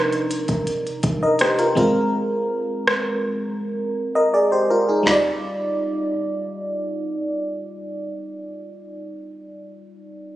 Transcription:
Already playing: fm electric piano C3 F3 D4 D#4 A#4
0.12 closed hi-hat
0.31 closed hi-hat
0.48 kick, closed hi-hat
0.67 closed hi-hat
0.87 closed hi-hat
1.03 kick, closed hi-hat
1.23 fm electric piano A#4 D#5
1.39 fm electric piano G4 C5, cross-stick, closed hi-hat
1.59 fm electric piano F4 A#4, closed hi-hat
1.75 fm electric piano G#3 C4 F4 A#4, kick, closed hi-hat
2.87 cross-stick
4.15 fm electric piano A#4 D#5
4.34 fm electric piano G#4 D5
4.52 fm electric piano G4 C5
4.70 fm electric piano F4 A#4
4.89 fm electric piano D#4 G#4
5.03 fm electric piano G3 D#4, snare, floor tom
5.08 fm electric piano F4 D5

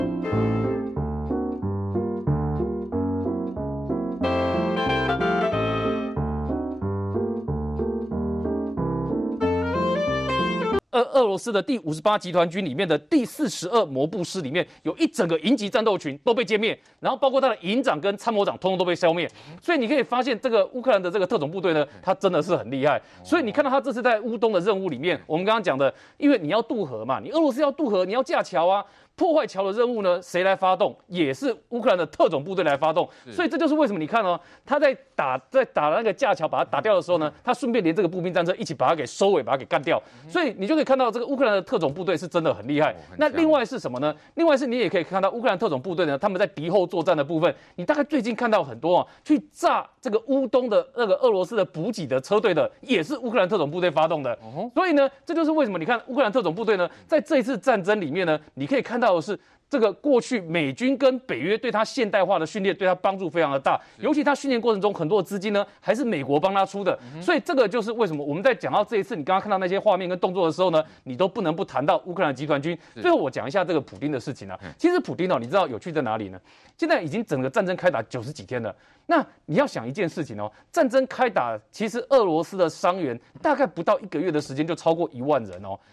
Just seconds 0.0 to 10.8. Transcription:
0.00 grand piano F3 C4 D4 E4
0.23 saxophone section G3 C4 D#4 A4
0.32 grand piano A1 A2
0.64 grand piano A3 C4 G4
0.96 grand piano D2
1.30 grand piano A#3 C4 D4 F#4
1.62 grand piano G2
1.94 grand piano G3 A#3 F4
2.27 grand piano D2 D3
2.59 grand piano G3 A#3 F4
2.92 grand piano F#2 A#3
3.25 grand piano F#3 A#3 C4 E4
3.56 grand piano C#2
3.89 grand piano F#3 A#3 C4 E4
4.21 grand piano F2, saxophone section A3 E4 G4 C5
4.54 grand piano F3 G3 A3 E4
4.76 saxophone section E4 A4 C5 G5
4.86 grand piano C2, saxophone section E4 A4 C5 G5
5.08 saxophone section C4 G4 A4 F5
5.19 grand piano F3 G3 A3 E4, saxophone section C4 G4 A4 F5
5.41 saxophone section C4 G4 A4 E5
5.51 grand piano A1, saxophone section C4 G4 A4 D#5
5.84 grand piano A3 C4 G4
6.16 grand piano D2
6.49 grand piano C4 D4 D#4 F#4
6.81 grand piano G2
7.14 grand piano A3 A#3 F4 G4
7.48 grand piano D2
7.79 grand piano A3 A#3 F4 G4
8.11 grand piano D#2 G3
8.44 grand piano A3 C#4 D#4 G4
8.77 grand piano C2 E3
9.10 grand piano A3 A#3 C4 D4 E4
9.41 grand piano F2, saxophone section A4
9.63 saxophone section A#4
9.74 grand piano F3 G3 A3 E4, saxophone section C5
9.95 saxophone section D5
10.07 grand piano C2
10.29 saxophone section C5
10.39 grand piano F3 G3 A3 E4
10.62 saxophone section A4
10.72 grand piano E2, saxophone section G4

